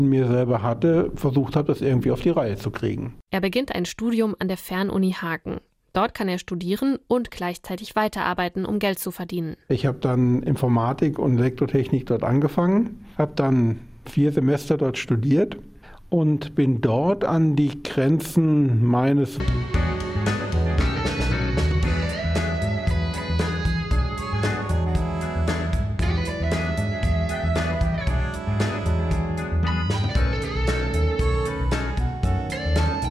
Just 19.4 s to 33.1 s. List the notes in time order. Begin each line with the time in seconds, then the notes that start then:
Already playing: F#4
19.48 B2, kick, ride
19.73 E2 F#3 G#3 B3 D4 F#4 G#4, kick, ride
20.00 muted fingered electric bass stroke, ride
20.14 G#2 D4 F#4 G#4
20.26 F#3 B3 D4 G#4, snare, ride
20.41 F#3 G#3 D4
20.52 E2 F#3 G#3 B3, ride
20.66 D4 F#4 G#4
20.78 B1 D#3 F#3 A3 C#4 D#4 G4 A4, kick, snare
20.96 A4
21.05 C#4 D#4 A4 B4, snare
21.19 B1, snare
21.31 F#3 C#4 D#4 F#4 A4, mid tom
21.57 D#2, snare
21.71 floor tom
21.82 E2 F#3 G#3 B3 D4 F#4 G#4, kick, crash
21.88 B4
22.02 D5
22.09 closed hi-hat
22.13 E5
22.23 E2 D4 F#4 B4
22.35 F#3 B3 D4 G#4, snare, closed hi-hat
22.49 F#3 G#3 D4
22.61 G#2 F#3 G#3 D4, closed hi-hat
22.75 D4 F#4 G#4
22.87 E2 B4, kick, closed hi-hat
23.13 B3 D4 G#4, closed hi-hat
23.18 B4
23.28 E2
23.39 F#3 B3 D4 G#4, snare, closed hi-hat
23.44 G#4
23.65 E3, kick, closed hi-hat
23.91 B1 F#3 G#3 D4 F#4 G#4, kick, closed hi-hat
24.17 C#5, muted fingered electric bass stroke, closed hi-hat
24.32 G#2 D4 F#4 G#4
24.43 F#3 B3 D4 F#4 G#4, snare, closed hi-hat
24.57 F#3 G#3 D4 C#5
24.69 E2 F#3 G#3 D4 G#4, closed hi-hat
24.85 D4 F#4 G#4
24.95 E3 E4, kick, closed hi-hat
25.21 B3 D4 G#4, closed hi-hat
25.35 E2
25.47 F#3 B3 D4 G#4, snare, closed hi-hat
25.73 G#2, kick, closed hi-hat
25.99 E2 F#3 G#3 D4 E4 F#4 G#4, kick, closed hi-hat
26.04 G4
26.18 B4
26.25 D5, closed hi-hat
26.40 E2 D4 F#4 B4 E5
26.51 F#3 B3 D4 G#4, snare, closed hi-hat
26.56 E5
26.65 F#3 G#3 D4
26.77 G#2 F#3 G#3 D4, closed hi-hat
26.92 D4 F#4 G#4
27.03 E2, kick, closed hi-hat
27.29 B3 D4 G#4 G5, closed hi-hat
27.43 E2 E5
27.55 F#3 B3 D4 G#4 D5, snare, closed hi-hat
27.72 B4
27.81 E3 G4, kick, closed hi-hat
27.98 E4
28.07 B1 F#3 G#3 D4 F#4 G#4, kick, closed hi-hat
28.33 E4, muted fingered electric bass stroke, closed hi-hat
28.46 G#2 D4 F#4 G#4
28.59 F#3 B3 D4 G#4, snare, closed hi-hat
28.74 F#3 G#3 D4
28.85 E2 F#3 G#3 D4, closed hi-hat
28.98 D4 F#4 G#4
29.11 E3, kick, closed hi-hat
29.37 B3 D4 G#4, closed hi-hat
29.52 E2
29.63 F#3 B3 D4 G#4, high tom
29.68 B5
29.89 G#2, snare
29.95 G5
30.04 floor tom
30.09 D5
30.15 B1 D#3 F#3 A3 C#4 D#4 A4, kick, closed hi-hat
30.19 B4
30.32 A4
30.42 A4, closed hi-hat
30.55 B1 C#4 D#4 A4
30.67 F#3 C#4 D#4 A4, snare, closed hi-hat
30.82 D#3 A3 C#4
30.93 D#2 D#3 A3 C#4, closed hi-hat
31.08 C#4 D#4 A4
31.19 B1 C#5, kick, closed hi-hat
31.45 C#4 D#4 A4 B4, closed hi-hat
31.60 B1
31.71 F#3 C#4 D#4 G#4 A4, snare, closed hi-hat
31.97 B2 F#4, kick, closed hi-hat
32.23 F#2 D#3 A3 C#4 D#4 F#4 A4, kick, closed hi-hat
32.50 D5, muted fingered electric bass stroke, closed hi-hat
32.64 D#2 C#4 D#4 A4
32.75 F#3 C#4 D#4 A4 A5, snare, closed hi-hat
32.91 D#3 A3 C#4
33.02 B1 D#3 A3 D#4 G5, closed hi-hat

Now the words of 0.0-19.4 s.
in mir selber hatte, versucht habe, das irgendwie auf die Reihe zu kriegen. Er beginnt ein Studium an der Fernuni Hagen. Dort kann er studieren und gleichzeitig weiterarbeiten, um Geld zu verdienen. Ich habe dann Informatik und Elektrotechnik dort angefangen, habe dann vier Semester dort studiert und bin dort an die Grenzen meines